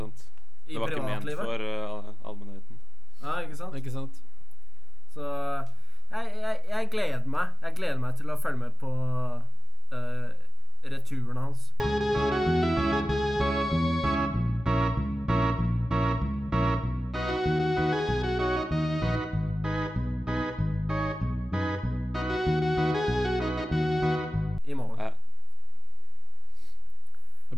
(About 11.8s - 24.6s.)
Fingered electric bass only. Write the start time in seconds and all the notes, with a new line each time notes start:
11.84 C#2
12.16 C#2
12.46 E2
12.77 C#2
13.09 C#2
13.40 C#2
13.72 E2
14.03 C#2
14.34 A#1
14.66 A#1
14.97 C#2
15.28 A#1
15.59 A#1
15.91 A#1
16.21 C#2
16.52 A#1
16.83 B1
17.46 D#2
17.78 D#2
18.08 B1
18.71 D#2
19.02 A#1
19.33 G#1
19.96 B1
20.27 B1
20.58 G#1
21.21 B1
21.52 F#2
21.83 B1
22.46 D#2
22.77 D#2
23.08 B1
23.71 D#2
24.02 D#2
24.34 G#1